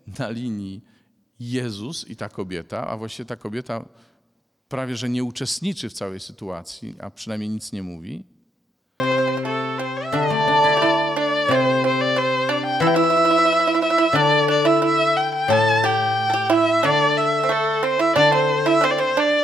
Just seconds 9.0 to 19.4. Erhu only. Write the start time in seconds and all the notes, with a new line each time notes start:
Already playing: C5
9.46 A4
9.78 C5
9.97 E5
10.16 D5
11.18 D5
11.55 C5
11.87 C5
12.01 D5
12.18 C5
12.49 D5
12.66 G5
12.81 E5
12.87 G5
12.95 E5
13.82 E5
14.15 D5
14.50 D5
14.67 E5
14.85 E5
15.17 G5
15.34 G5
15.53 A5
15.85 G5
16.45 G5
16.53 E5
16.85 D5
17.17 E5
17.52 A4
17.84 C5
18.00 E5
18.16 D5
18.33 C5
18.67 E5
18.84 C5
18.91 D5
18.99 C5
19.20 D5